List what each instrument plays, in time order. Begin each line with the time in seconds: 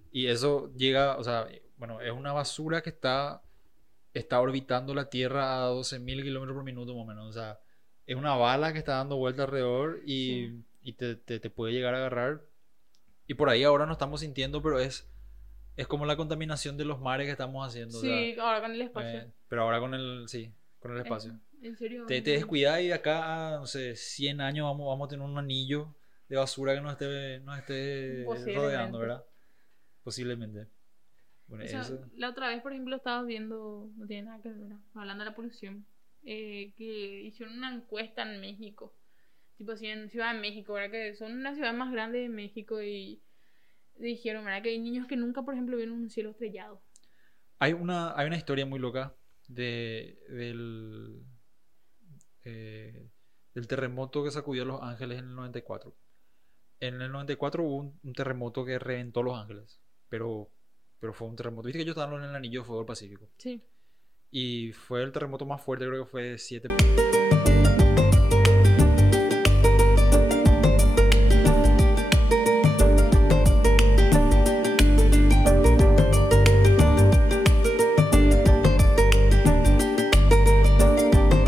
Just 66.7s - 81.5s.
Already playing: singing bowl G3 G4, synth stab A#3 D4 G4 D5 A5
66.79 nylon-string guitar D5, finger snap, kick, cabasa
66.98 nylon-string guitar A#4, cabasa
67.13 nylon-string guitar A#4, cabasa
67.31 nylon-string guitar D5, low conga, cabasa
67.45 analog synth bass G1, synth stab A#3 D4 G4 A4 D5, nylon-string guitar D4, cabasa
67.64 nylon-string guitar F5, cabasa
67.77 analog synth bass G1, synth stab A#3 D4 G4 A5, nylon-string guitar G4, kick, cabasa
67.81 synth stab D5
67.97 nylon-string guitar C5, low conga, cabasa
68.12 nylon-string guitar D5, kick, cabasa
68.31 analog synth bass G1, nylon-string guitar A#4, cabasa
68.45 nylon-string guitar A#4, finger snap, cabasa
68.64 nylon-string guitar G4, cabasa
68.77 analog synth bass D1, synth stab A#3 D4 G4 A5, nylon-string guitar D4, low conga, cabasa
68.81 synth stab D5
68.98 analog synth bass G1, nylon-string guitar G4, cabasa
69.12 nylon-string guitar G4, cabasa
69.31 nylon-string guitar G4, cabasa
69.45 analog synth bass G1, nylon-string guitar D5, finger snap, cabasa
69.64 nylon-string guitar A#4, cabasa
69.79 nylon-string guitar A#4, cabasa
69.97 nylon-string guitar D5, cabasa
70.12 synth stab A#3 D4 G4 A4 D5, nylon-string guitar D4, cabasa
70.31 nylon-string guitar F5, cabasa
70.44 analog synth bass G1, singing bowl A3, synth stab A#3 D4 G4 A5, nylon-string guitar G4, kick, cabasa
70.48 synth stab D5
70.63 nylon-string guitar C5, low conga, cabasa
70.79 nylon-string guitar D5, cabasa
70.97 analog synth bass G1, nylon-string guitar A#4, cabasa
71.12 finger snap, cabasa
71.30 nylon-string guitar G4, cabasa
71.44 analog synth bass D1, synth stab A#3 D4 G4 A5, nylon-string guitar D4, low conga, cabasa
71.48 synth stab D5
71.64 analog synth bass G1, nylon-string guitar G4, cabasa
71.79 nylon-string guitar G4, kick, cabasa
71.97 nylon-string guitar G4, cabasa
72.12 nylon-string guitar D5, finger snap, kick, cabasa
72.31 nylon-string guitar A#4, cabasa
72.46 nylon-string guitar A#4, cabasa
72.64 nylon-string guitar D5, low conga, cabasa
72.78 analog synth bass G1, synth stab A#3 D4 G4 A4 D5, nylon-string guitar D4, cabasa
72.98 nylon-string guitar F5, cabasa
73.11 analog synth bass G1, synth stab A#3 D4 G4 D5 A5, nylon-string guitar G4, kick, cabasa
73.30 nylon-string guitar C5, low conga, cabasa
73.46 nylon-string guitar D5, kick, cabasa
73.64 analog synth bass G1, nylon-string guitar A#4, cabasa
73.79 nylon-string guitar A#4, finger snap, cabasa
73.98 nylon-string guitar G4, cabasa
74.11 analog synth bass D1, synth stab A#3 D4 G4 D5 A5, nylon-string guitar D4, low conga, cabasa
74.31 analog synth bass G1, nylon-string guitar G4, cabasa
74.46 nylon-string guitar G4, cabasa
74.64 nylon-string guitar G4, cabasa
74.79 analog synth bass G1, nylon-string guitar D4, finger snap, cabasa
74.98 nylon-string guitar A4, cabasa
75.12 nylon-string guitar D4, cabasa
75.31 analog synth bass G1, nylon-string guitar G5, cabasa
75.44 analog synth bass F1, synth stab A#3 D4 G4 A4 D5, nylon-string guitar G4, cabasa
75.64 analog synth bass A#1, nylon-string guitar A#4, cabasa
75.77 analog synth bass G1, synth stab A#3 D4 G4 A5, nylon-string guitar G4, singing bowl G4, kick, cabasa
75.81 synth stab D5
75.98 nylon-string guitar C5, low conga, cabasa
76.12 nylon-string guitar D5, cabasa
76.31 analog synth bass G1, nylon-string guitar A#4, cabasa
76.46 nylon-string guitar A#4, finger snap, cabasa
76.65 nylon-string guitar G4, cabasa
76.77 analog synth bass D1, synth stab A#3 D4 G4 D5 A5, nylon-string guitar D4, low conga, cabasa
76.97 analog synth bass G1, nylon-string guitar G4, cabasa
77.12 nylon-string guitar G4, kick, cabasa
77.31 nylon-string guitar G4, cabasa
77.46 nylon-string guitar D5, finger snap, kick, cabasa
77.64 nylon-string guitar A#4, cabasa
77.79 nylon-string guitar A#4, cabasa
77.98 nylon-string guitar D5, low conga, cabasa
78.12 analog synth bass G1, synth stab A#3 D4 G4 A4 D5, nylon-string guitar D4, cabasa
78.31 nylon-string guitar F5, cabasa
78.44 analog synth bass G1, synth stab A#3 D4 G4 A5, nylon-string guitar G4, kick, cabasa
78.48 synth stab D5
78.64 nylon-string guitar C5, low conga, cabasa
78.79 nylon-string guitar D5, kick, cabasa
78.98 analog synth bass G1, nylon-string guitar A#4, cabasa
79.12 nylon-string guitar A#4, finger snap, cabasa
79.31 nylon-string guitar G4, cabasa
79.44 analog synth bass D1, synth stab A#3 D4 G4 D5 A5, nylon-string guitar D4, low conga, cabasa
79.64 analog synth bass G1, nylon-string guitar G4, cabasa
79.79 nylon-string guitar G4, cabasa
79.98 nylon-string guitar G4, cabasa
80.12 analog synth bass G1, nylon-string guitar D5, finger snap, cabasa
80.31 nylon-string guitar A#4, cabasa
80.46 nylon-string guitar A#4, cabasa
80.64 nylon-string guitar D5, cabasa
80.78 synth stab A#3 D4 G4 A4 D5, nylon-string guitar D4, cabasa
80.97 nylon-string guitar F5, cabasa
81.11 analog synth bass G1, synth stab A#3 D4 G4 D5 A5, singing bowl C4, nylon-string guitar G4, kick, cabasa
81.31 nylon-string guitar C5, low conga, cabasa